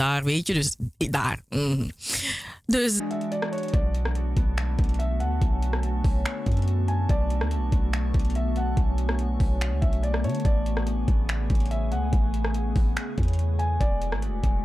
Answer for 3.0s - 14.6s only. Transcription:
Already playing: ambient pad E3 G#3 D4 F#4, synth texture G#3 F#4 D5, harp G#3 D4 F#4 F#5
3.11 harp D4, felt piano E5, closed hi-hat
3.21 closed hi-hat
3.32 felt piano D5, closed hi-hat
3.42 cross-stick
3.52 felt piano C#5, harp F#5, closed hi-hat
3.58 closed hi-hat
3.63 closed hi-hat
3.68 closed hi-hat
3.73 808-style bass B1, ambient pad D3 A3 B3 F#4, synth texture A3 D4 C#6, harp D4, felt piano D5, kick, closed hi-hat
3.95 closed hi-hat
4.05 cross-stick
4.15 harp A4, closed hi-hat
4.37 808-style bass B1, harp B3, kick, closed hi-hat
4.57 harp A3, finger snap, closed hi-hat
4.79 808-style bass B1, harp D4, kick, closed hi-hat
4.84 closed hi-hat
4.89 closed hi-hat
4.94 closed hi-hat
4.99 felt piano E5, closed hi-hat
5.20 808-style bass D2, felt piano F#5, harp A5, closed hi-hat
5.41 808-style bass B1, harp C#4, kick, closed hi-hat
5.63 closed hi-hat
5.73 cross-stick
5.83 harp A4, closed hi-hat
6.04 808-style bass B1, harp C#4, kick, open hi-hat
6.25 harp B3, finger snap, closed hi-hat
6.46 808-style bass F#2, harp D4, kick, closed hi-hat
6.52 closed hi-hat
6.57 closed hi-hat
6.62 closed hi-hat
6.68 closed hi-hat
6.88 felt piano G#5, harp A5, closed hi-hat
7.09 808-style bass B1, harp A3, felt piano D5, kick, closed hi-hat
7.30 closed hi-hat
7.41 808-style bass D2, cross-stick
7.51 harp A4, closed hi-hat
7.57 808-style bass B1
7.72 808-style bass B1, harp B3, kick, closed hi-hat
7.93 finger snap, closed hi-hat
8.14 808-style bass B1, harp D4, kick, closed hi-hat
8.19 closed hi-hat
8.25 closed hi-hat
8.30 closed hi-hat
8.35 felt piano E5, closed hi-hat
8.56 felt piano F#5, harp A5, closed hi-hat
8.77 808-style bass B1, harp C#4, kick, closed hi-hat
8.98 closed hi-hat
9.09 cross-stick
9.19 harp A4, closed hi-hat
9.40 808-style bass B1, harp C#4, kick, open hi-hat
9.61 harp C#4, finger snap, closed hi-hat
9.71 808-style bass D2
9.82 808-style bass B1, harp D4, felt piano E5, kick, closed hi-hat
9.93 closed hi-hat
10.03 felt piano D5, closed hi-hat
10.14 cross-stick
10.24 808-style bass D3, felt piano C#5, harp A5, closed hi-hat
10.29 closed hi-hat
10.35 closed hi-hat
10.40 closed hi-hat
10.45 808-style bass A1, ambient pad C#3 G#4, synth texture B3 G#4, harp B3, felt piano D5, kick, closed hi-hat
10.66 closed hi-hat
10.77 cross-stick
10.87 harp G#4, closed hi-hat
11.08 808-style bass A1, harp B3, kick, closed hi-hat
11.29 harp B3, finger snap, closed hi-hat
11.50 808-style bass A1, harp C#4, kick, closed hi-hat
11.55 closed hi-hat
11.60 closed hi-hat
11.66 closed hi-hat
11.71 felt piano E5, closed hi-hat
11.92 808-style bass C#2, felt piano F#5, harp G#5, closed hi-hat
12.13 808-style bass A1, harp B3, kick, closed hi-hat
12.34 closed hi-hat
12.45 cross-stick
12.54 harp G#4, closed hi-hat
12.76 808-style bass A1, harp B3, kick, open hi-hat
12.96 harp B3, finger snap, closed hi-hat
13.18 808-style bass E2, harp C#4, kick, closed hi-hat
13.23 closed hi-hat
13.28 closed hi-hat
13.33 closed hi-hat
13.39 closed hi-hat
13.59 felt piano G#5, harp G#5, closed hi-hat
13.80 808-style bass E1, ambient pad D3 G#3 E4 F#4, harp G#3, synth texture G#3 F#4 D5, felt piano D5, kick, closed hi-hat
14.02 closed hi-hat
14.12 808-style bass G#1, cross-stick
14.22 harp F#4, closed hi-hat
14.28 808-style bass E1
14.43 808-style bass E1, harp G#3, kick, closed hi-hat

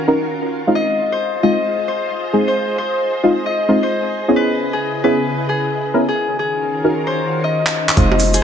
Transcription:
Already playing: string machine D#3 C#4 F4 F#4 A#4
0.08 synth stab C#4 D#4 F#4 A#4
0.67 synth stab G#3 C4 D#4 F4
0.75 string machine G#4 C5 D#5, harp D#5
1.12 harp C5
1.43 synth stab G#3 C4 D#4 F4, harp D#5
1.88 harp C5
2.33 synth stab G#3 C4 D#4 G#4
2.48 harp C5
2.78 harp C5
3.23 synth stab G#3 C4 D#4 F4
3.46 harp D#5
3.69 synth stab G#3 C4 D#4 F4
3.83 harp C5
4.28 synth stab B3 C#4 E4 G#4
4.36 string machine C#3 E4 B4, harp B4
4.73 harp G#4
5.04 synth stab B3 C#4 E4 G#4, harp B4
5.49 harp G#4
5.94 synth stab B3 C#4 E4 A#4
6.09 harp G#4
6.17 string machine D#3 C#4 F4 F#4 A#4
6.39 harp G#4
6.84 synth stab C#4 D#4 F#4 A#4
7.07 harp C5
7.44 harp D#5
7.66 clap
7.89 clap
7.97 808-style bass F1, synth stab G#3 C4 D#4 F4, string machine C4 F4 G#4, harp C5 D#5, kick, closed hi-hat, shaker
8.12 high bongo
8.19 open hi-hat, shaker
8.33 harp G#4 C5, closed hi-hat, shaker

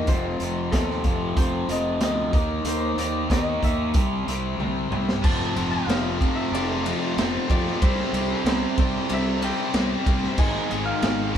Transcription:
Already playing: harp A#4 D#5 F5 G5
0.07 fingered electric bass F1, overdriven electric guitar F2 C3 F3, harp C5, kick, closed hi-hat
0.40 fingered electric bass F1, overdriven electric guitar F2 C3 F3, closed hi-hat
0.71 fingered electric bass D#2, overdriven electric guitar F2 C3 F3, harp A4, kick, snare, closed hi-hat
0.90 snare
1.04 fingered electric bass F1, overdriven electric guitar F2 C3 F3, kick, closed hi-hat
1.36 fingered electric bass F1, overdriven electric guitar F2 C3 F3, harp C5, kick, closed hi-hat
1.68 fingered electric bass F1, overdriven electric guitar F2 C3 F3, harp D#5, closed hi-hat
2.00 fingered electric bass D2, overdriven electric guitar F2 C3 F3, harp D#5, snare, closed hi-hat
2.33 fingered electric bass D#2, overdriven electric guitar D#3 A#3 D#4, kick, closed hi-hat
2.64 fingered electric bass D#2, overdriven electric guitar D#3 A#3 D#4, harp C5, closed hi-hat
2.97 fingered electric bass D#2, overdriven electric guitar D#3 A#3 D#4, harp D5, closed hi-hat
3.30 fingered electric bass D#2, overdriven electric guitar D#3 A#3 D#4, harp D#5, kick, snare, closed hi-hat
3.62 fingered electric bass D#2, overdriven electric guitar D#3 A#3 D#4, harp E5, kick, closed hi-hat
3.94 fingered electric bass C2, overdriven electric guitar C3 G3 C4, kick, closed hi-hat
4.27 fingered electric bass C2, overdriven electric guitar C3 G3 C4, closed hi-hat
4.58 fingered electric bass C2, overdriven electric guitar C3 G3 C4, high tom
4.91 fingered electric bass C2, overdriven electric guitar C3 G3 C4, mid tom
5.09 snare
5.23 fingered electric bass F1, overdriven electric guitar F2 C3 F3, distorted electric guitar A3 C4 F4, string machine G4 A4 F5, harp A5, kick, crash
5.41 snare
5.56 fingered electric bass F1, overdriven electric guitar F2 C3 F3, ride
5.71 harp F5
5.86 fingered electric bass F1, overdriven electric guitar F2 C3 F3, snare, ride
6.21 overdriven electric guitar F2 C3 F3, kick, ride
6.35 harp E5
6.52 fingered electric bass F1, overdriven electric guitar F2 C3 F3, harp D5, ride
6.84 overdriven electric guitar F2 C3 F3, distorted electric guitar A3 C4 F4, ride
7.17 fingered electric bass F1, overdriven electric guitar F2 C3 F3, distorted electric guitar A3 C4 F4, harp C5, snare, ride
7.49 overdriven electric guitar F2 C3 F3, fingered electric bass F2, harp D5, kick, ride
7.66 snare
7.81 fingered electric bass C2, overdriven electric guitar C3 G3 C4, string machine C4 E5, distorted electric guitar E4, harp C5, kick, ride
7.99 snare
8.13 fingered electric bass C2, overdriven electric guitar C3 G3 C4, ride
8.44 fingered electric bass C2, overdriven electric guitar C3 G3 C4, harp C5, snare, ride
8.78 fingered electric bass C2, overdriven electric guitar C3 G3 C4, harp D5, kick, ride
9.09 fingered electric bass C2, overdriven electric guitar C3 G3 C4, harp E5, ride
9.41 overdriven electric guitar C3 G3 C4, distorted electric guitar E4, harp G5, ride
9.74 fingered electric bass C2, overdriven electric guitar C3 G3 C4, distorted electric guitar E4, snare, ride
10.06 fingered electric bass C2, overdriven electric guitar C3 G3 C4, kick, ride
10.23 snare
10.36 fingered electric bass G#1, overdriven electric guitar G#2 D#3 G#3, string machine G#3 D#4 C5, distorted electric guitar C4, harp G#5, kick, crash
10.40 distorted electric guitar D#4
10.55 snare
10.70 fingered electric bass G#1, overdriven electric guitar G#2 D#3 G#3, ride
10.85 harp F5
11.02 fingered electric bass G#1, overdriven electric guitar G#2 D#3 G#3, snare, ride
11.34 overdriven electric guitar G#2 D#3 G#3

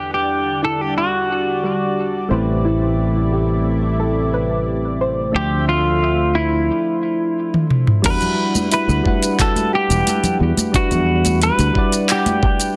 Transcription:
Already playing: fretless electric bass E2, analog synth pad D3 G3 D4 D5 F#5, synth keys G3 D4 E4 B4 F#5, synth pluck D4, clean electric guitar G4
0.14 clean electric guitar G4
0.62 synth pluck E4, clean electric guitar A4
0.81 clean electric guitar G4
0.98 clean electric guitar F#4
1.30 synth pluck F#4
1.63 synth pluck G3
2.28 fretless electric bass A1, analog synth pad C3 A3 E4, synth keys A3 C4 E4 G4, synth pluck C5
2.34 synth keys B4
2.65 synth pluck E4
3.32 synth pluck G4
4.00 synth pluck A4
4.34 synth pluck B4
5.01 synth pluck C5
5.32 fretless electric bass D2, analog synth pad D3 F3 A3 C4 E5, synth keys F3 A3 D4 E5, synth pluck D4
5.36 clean electric guitar G4, synth keys C5
5.69 clean electric guitar F4
6.02 synth pluck E5
6.35 clean electric guitar E4
7.54 high tom
7.70 mid tom
7.87 mid tom
8.02 fretless electric bass E2, synth keys G3 D4 E4 F#4, synth pluck D4, clean electric guitar B4, kick, closed hi-hat, crash, shaker
8.07 synth keys B4
8.21 closed hi-hat, low conga, shaker
8.55 high conga, shaker
8.72 synth pluck E4, clean electric guitar B4, closed hi-hat, shaker
8.89 fretless electric bass D2, shaker
9.03 synth keys G3 D4 E4 F#5, kick, high conga
9.08 synth keys B4
9.23 closed hi-hat, shaker
9.39 synth pluck F#4, clean electric guitar A4, kick, clap, closed hi-hat, shaker
9.56 closed hi-hat, high conga, shaker
9.73 synth pluck G4, clean electric guitar G4
9.90 fretless electric bass E1, closed hi-hat, shaker
10.07 closed hi-hat, high conga, shaker
10.23 closed hi-hat, low conga, shaker
10.40 fretless electric bass E2, synth pluck F#4
10.57 closed hi-hat, high conga, shaker
10.72 synth keys G3 D4 E4 F#4, synth pluck D4, clean electric guitar F#4, kick, closed hi-hat, shaker
10.77 synth keys B4
10.91 fretless electric bass E2, closed hi-hat, low conga, shaker
11.25 closed hi-hat, high conga, shaker
11.41 synth pluck E4, clean electric guitar B4, closed hi-hat, shaker
11.59 fretless electric bass D2, closed hi-hat, shaker
11.74 synth keys G3 D4 E4 F#5, kick
11.78 synth keys D5
11.92 closed hi-hat, shaker
12.09 clean electric guitar G4, synth pluck F#5, clap, closed hi-hat, shaker
12.26 closed hi-hat, high conga, shaker
12.43 synth pluck G4, kick
12.60 closed hi-hat, shaker

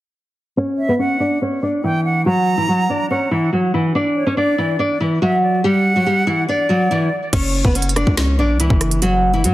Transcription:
0.57 nylon-string guitar C#4 C#5
0.78 flute E5
0.89 nylon-string guitar B3 B4
0.99 nylon-string guitar C#4 C#5, flute F#5
1.20 nylon-string guitar D4 D5
1.42 nylon-string guitar C#4 C#5
1.63 nylon-string guitar D4 D5
1.83 nylon-string guitar E3 E4, flute G5
2.05 flute F#5
2.26 nylon-string guitar F#3 F#4, flute A#5
2.57 nylon-string guitar E3 E4
2.68 nylon-string guitar F#3 F#4
2.90 nylon-string guitar D4 D5
3.10 nylon-string guitar C#4 C#5, flute F#5
3.31 nylon-string guitar E3 E4
3.53 nylon-string guitar F#3 F#4
3.74 nylon-string guitar E3 E4
3.95 nylon-string guitar D4 D5
4.16 flute C#5
4.27 nylon-string guitar C#4 C#5
4.37 nylon-string guitar D4 D5, flute D5
4.58 nylon-string guitar E3 E4
4.79 nylon-string guitar D4 D5
5.00 nylon-string guitar E3 E4
5.22 nylon-string guitar F#3 F#4, flute E5
5.43 flute D5
5.64 nylon-string guitar G3 G4, flute F#5
5.96 nylon-string guitar F#3 F#4
6.06 nylon-string guitar G3 G4
6.27 nylon-string guitar E3 E4
6.48 nylon-string guitar D4 D5, flute D5
6.69 nylon-string guitar F#3 F#4
6.91 nylon-string guitar E3 E4
7.33 808-style bass F#1, nylon-string guitar C#4 C#5, kick, closed hi-hat, crash
7.65 808-style bass F#1, nylon-string guitar B3 B4, kick
7.75 nylon-string guitar C#4 C#5, closed hi-hat
7.82 closed hi-hat
7.89 closed hi-hat
7.96 nylon-string guitar D4 D5, cross-stick, closed hi-hat
8.07 808-style bass C#2, kick
8.17 nylon-string guitar C#4 C#5, snare, closed hi-hat
8.39 808-style bass A#1, nylon-string guitar D4 D5
8.54 808-style bass C#2
8.60 nylon-string guitar E3 E4, closed hi-hat
8.70 808-style bass F#1, kick
8.81 cross-stick, closed hi-hat
8.91 closed hi-hat
9.02 nylon-string guitar F#3 F#4, closed hi-hat
9.33 nylon-string guitar E3 E4
9.44 808-style bass A#2, nylon-string guitar F#3 F#4, closed hi-hat

